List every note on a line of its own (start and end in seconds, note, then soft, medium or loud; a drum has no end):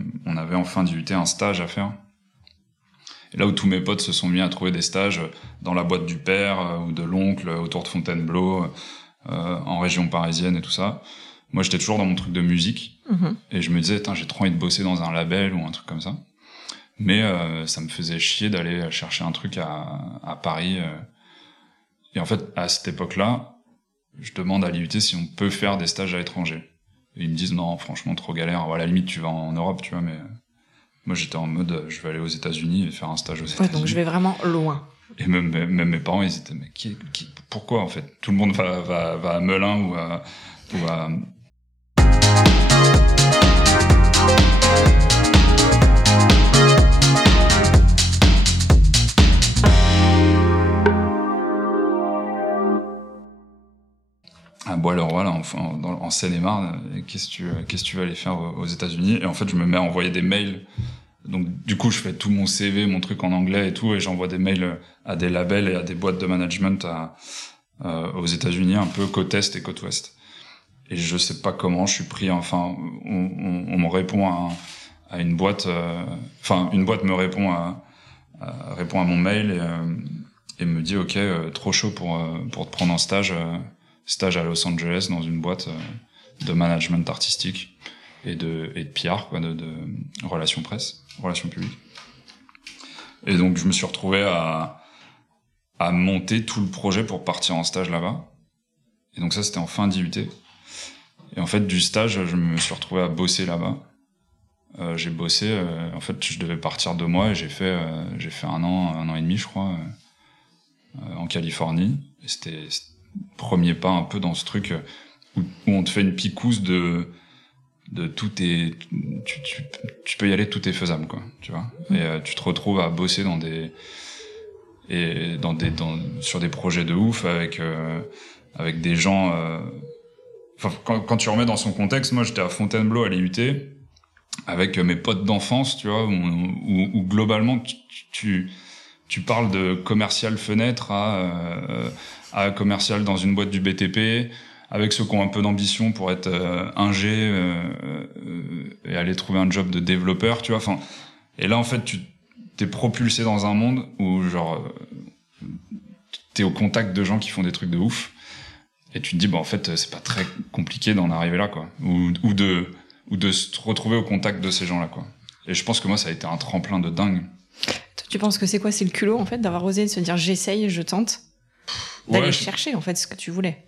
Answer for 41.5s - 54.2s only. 41.98 42.18 G#1 loud
41.98 42.20 F3 medium
41.98 42.12 C4 medium
41.98 42.21 C4 medium
41.98 42.12 D#4 medium
41.98 42.22 D#4 loud
41.98 42.13 F4 medium
41.98 42.13 G#4 medium
41.98 42.23 G#4 loud
41.98 kick loud
41.98 shaker soft
42.12 shaker soft
42.21 42.42 G#2 medium
42.21 42.35 F3 medium
42.21 42.67 C4 medium
42.21 42.36 C4 medium
42.21 42.68 D#4 medium
42.21 42.35 D#4 medium
42.21 42.68 F4 medium
42.21 42.68 G#4 medium
42.21 42.34 G#4 medium
42.21 open hi-hat loud
42.21 shaker medium
42.35 42.45 C4 medium
42.35 42.45 D#4 medium
42.35 42.46 G#4 medium
42.35 shaker soft
42.46 42.57 G#1 medium
42.46 42.59 F3 medium
42.46 42.60 C4 medium
42.46 42.59 D#4 medium
42.46 42.58 G#4 loud
42.46 kick loud
42.46 snare loud
42.46 shaker soft
42.59 42.70 C4 soft
42.59 42.70 D#4 medium
42.59 42.70 G#4 medium
42.59 shaker soft
42.69 42.90 C#3 medium
42.69 42.83 F3 medium
42.69 43.39 A#3 medium
42.69 42.84 A#3 medium
42.69 43.40 C#4 medium
42.69 43.40 F4 medium
42.69 42.83 F4 medium
42.69 43.40 G#4 loud
42.69 42.82 G#4 medium
42.69 42.92 D#5 loud
42.69 open hi-hat medium
42.69 shaker medium
42.83 43.17 A#3 soft
42.83 43.18 F4 medium
42.83 43.18 G#4 medium
42.83 shaker soft
42.94 43.14 C#2 medium
42.94 kick loud
42.94 shaker soft
43.08 shaker soft
43.17 43.29 C#3 medium
43.17 43.31 F3 medium
43.17 43.32 A#3 medium
43.17 43.31 F4 medium
43.17 43.30 G#4 medium
43.17 open hi-hat loud
43.17 shaker medium
43.31 43.41 A#3 medium
43.31 43.42 F4 medium
43.31 43.42 G#4 medium
43.31 43.66 D#5 loud
43.31 muted fingered electric bass stroke soft
43.31 shaker soft
43.42 43.68 C#2 loud
43.42 43.63 A#3 medium
43.42 43.64 C#4 medium
43.42 43.64 F4 medium
43.42 43.64 G#4 loud
43.42 kick loud
43.42 snare loud
43.42 shaker soft
43.56 shaker soft
43.65 43.77 F1 loud
43.65 43.79 G#3 medium
43.65 43.80 G#3 medium
43.65 43.80 C4 medium
43.65 43.80 D#4 medium
43.65 43.79 D#4 medium
43.65 43.81 F4 medium
43.65 43.81 G4 loud
43.65 43.78 G4 medium
43.65 open hi-hat medium
43.65 shaker medium
43.79 43.88 F1 loud
43.79 43.89 C4 soft
43.79 43.90 D#4 medium
43.79 43.90 G4 medium
43.79 shaker soft
43.90 44.10 F2 medium
43.90 44.13 G#3 medium
43.90 44.04 G#3 medium
43.90 44.13 C4 medium
43.90 44.05 D#4 medium
43.90 44.14 D#4 loud
43.90 44.05 F4 medium
43.90 44.05 G4 medium
43.90 44.15 G4 medium
43.90 kick loud
43.90 shaker soft
44.04 shaker soft
44.14 44.34 F1 medium
44.14 44.27 G#3 medium
44.14 44.60 G#3 medium
44.14 44.28 C4 medium
44.14 44.60 D#4 medium
44.14 44.27 D#4 medium
44.14 44.60 F4 medium
44.14 44.60 G4 medium
44.14 44.26 G4 medium
44.14 open hi-hat loud
44.14 shaker medium
44.27 44.37 C4 medium
44.27 44.38 D#4 medium
44.27 44.38 G4 medium
44.27 44.48 C5 medium
44.27 shaker soft
44.38 44.49 F2 medium
44.38 44.52 G#3 medium
44.38 44.52 C4 loud
44.38 44.52 D#4 medium
44.38 44.50 G4 loud
44.38 kick loud
44.38 snare loud
44.38 shaker soft
44.52 44.61 C4 medium
44.52 44.62 D#4 medium
44.52 44.62 G4 medium
44.52 shaker soft
44.62 44.82 F1 medium
44.62 44.75 G#3 medium
44.62 45.31 A#3 medium
44.62 44.76 C4 medium
44.62 45.32 C#4 medium
44.62 45.32 D#4 medium
44.62 44.75 D#4 medium
44.62 44.74 G4 medium
44.62 45.32 G#4 loud
44.62 44.91 C5 loud
44.62 open hi-hat loud
44.62 shaker medium
44.75 44.85 C4 medium
44.75 44.86 D#4 medium
44.75 44.86 G4 medium
44.75 shaker soft
44.86 45.06 D#2 medium
44.86 45.08 A#3 medium
44.86 45.10 C#4 medium
44.86 45.11 G#4 loud
44.86 kick loud
44.86 shaker soft
45.00 shaker soft
45.10 45.21 A#1 medium
45.10 45.23 A#3 medium
45.10 45.24 C#4 medium
45.10 45.22 G#4 medium
45.10 open hi-hat loud
45.10 shaker medium
45.23 45.33 C#4 medium
45.23 45.34 G#4 medium
45.23 shaker soft
45.34 45.58 D#2 loud
45.34 45.56 A#3 medium
45.34 45.55 A#3 medium
45.34 45.56 C#4 medium
45.34 45.57 C#4 loud
45.34 45.56 D#4 medium
45.34 45.56 G#4 loud
45.34 45.58 G#4 loud
45.34 kick loud
45.34 snare loud
45.34 shaker soft
45.48 shaker soft
45.57 45.69 A#1 loud
45.57 45.71 A#3 medium
45.57 45.72 A#3 medium
45.57 45.73 C#4 medium
45.57 45.72 C#4 medium
45.57 45.73 D#4 medium
45.57 45.73 G#4 loud
45.57 45.70 G#4 medium
45.57 open hi-hat loud
45.57 shaker medium
45.71 45.80 A#1 loud
45.71 45.82 C#4 soft
45.71 45.82 G#4 medium
45.71 shaker soft
45.81 46.04 F3 medium
45.81 45.96 C4 medium
45.81 46.05 C4 loud
45.81 45.96 D#4 medium
45.81 46.05 D#4 medium
45.81 45.96 F4 medium
45.81 45.96 G#4 medium
45.81 46.06 G#4 medium
45.81 kick loud
45.81 shaker soft
45.96 shaker soft
46.05 46.26 G#2 medium
46.05 46.19 F3 medium
46.05 46.51 C4 medium
46.05 46.20 C4 medium
46.05 46.51 D#4 medium
46.05 46.19 D#4 medium
46.05 46.51 F4 medium
46.05 46.52 G#4 medium
46.05 46.17 G#4 medium
46.05 open hi-hat loud
46.05 shaker medium
46.19 46.29 C4 medium
46.19 46.29 D#4 medium
46.19 46.30 G#4 medium
46.19 shaker soft
46.29 46.41 G#1 medium
46.29 46.43 F3 medium
46.29 46.44 C4 loud
46.29 46.43 D#4 loud
46.29 46.42 G#4 medium
46.29 kick loud
46.29 snare loud
46.29 shaker soft
46.43 46.54 C4 soft
46.43 46.54 D#4 medium
46.43 46.54 G#4 medium
46.43 shaker soft
46.52 46.73 C#3 medium
46.52 46.67 F3 medium
46.52 47.23 A#3 medium
46.52 46.68 A#3 medium
46.52 47.23 C#4 medium
46.52 47.23 F4 medium
46.52 46.67 F4 medium
46.52 47.24 G#4 loud
46.52 46.65 G#4 medium
46.52 46.75 D#5 loud
46.52 open hi-hat loud
46.52 shaker medium
46.67 47.01 A#3 medium
46.67 47.02 F4 medium
46.67 47.02 G#4 medium
46.67 shaker soft
46.78 46.98 C#2 medium
46.78 kick loud
46.78 shaker soft
46.92 shaker soft
47.01 47.13 C#3 medium
47.01 47.15 F3 medium
47.01 47.16 A#3 medium
47.01 47.15 F4 medium
47.01 47.14 G#4 medium
47.01 open hi-hat loud
47.01 shaker medium
47.15 47.24 A#3 soft
47.15 47.25 F4 medium
47.15 47.26 G#4 medium
47.15 47.50 D#5 medium
47.15 muted fingered electric bass stroke soft
47.15 shaker soft
47.25 47.51 C#2 loud
47.25 47.49 F3 loud
47.25 47.47 A#3 medium
47.25 47.50 A#3 medium
47.25 47.47 C#4 medium
47.25 47.47 F4 medium
47.25 47.50 F4 loud
47.25 47.48 G#4 loud
47.25 47.50 G#4 loud
47.25 kick loud
47.25 snare loud
47.25 shaker soft
47.40 shaker soft
47.49 47.61 F1 loud
47.49 47.63 G#3 medium
47.49 47.64 G#3 medium
47.49 47.64 C4 medium
47.49 47.64 D#4 medium
47.49 47.63 D#4 medium
47.49 47.64 F4 medium
47.49 47.64 G4 loud
47.49 47.62 G4 medium
47.49 open hi-hat loud
47.49 shaker medium
47.63 47.72 F1 loud
47.63 47.75 C4 medium
47.63 47.74 D#4 medium
47.63 47.74 G4 medium
47.63 shaker soft
47.74 kick loud
47.74 shaker soft
47.88 shaker soft
47.98 48.18 F1 medium
47.98 open hi-hat loud
47.98 shaker medium
48.12 shaker soft
48.22 48.33 F2 medium
48.22 kick loud
48.22 snare loud
48.22 shaker soft
48.36 shaker soft
48.46 48.66 F1 medium
48.46 open hi-hat medium
48.46 shaker medium
48.60 shaker soft
48.70 48.90 D#2 medium
48.70 kick loud
48.70 shaker soft
48.84 shaker soft
48.94 49.05 A#1 medium
48.94 open hi-hat loud
48.94 shaker medium
49.08 muted fingered electric bass stroke soft
49.08 shaker soft
49.18 49.42 D#2 loud
49.18 kick loud
49.18 snare loud
49.18 shaker soft
49.32 shaker soft
49.42 49.53 A#1 loud
49.42 open hi-hat loud
49.42 shaker medium
49.56 49.64 A#1 loud
49.56 shaker soft
49.64 51.06 F2 medium
49.64 53.14 G#3 medium
49.64 52.75 G#3 medium
49.64 53.17 C4 medium
49.64 52.76 D#4 medium
49.64 52.77 F4 medium
49.64 52.78 G4 loud
49.64 kick loud
49.64 crash medium
49.70 53.20 D#4 loud
49.70 53.22 G4 medium
50.86 cross-stick medium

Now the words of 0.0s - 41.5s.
on avait en fin d'IUT un stage à faire. Et là où tous mes potes se sont mis à trouver des stages dans la boîte du père euh, ou de l'oncle autour de Fontainebleau, euh, en région parisienne et tout ça. Moi, j'étais toujours dans mon truc de musique mm-hmm. et je me disais, j'ai trop envie de bosser dans un label ou un truc comme ça. Mais euh, ça me faisait chier d'aller chercher un truc à, à Paris. Euh. Et en fait, à cette époque-là, je demande à l'IUT si on peut faire des stages à l'étranger. Et ils me disent non, franchement, trop galère. à la limite, tu vas en Europe, tu vois, mais moi, j'étais en mode, je vais aller aux États-Unis et faire un stage aux États-Unis. Ouais, donc je vais vraiment loin. Et même, même mes parents, ils étaient, mais qui, qui, pourquoi en fait? Tout le monde va, va, va à Melun ou à, ou à,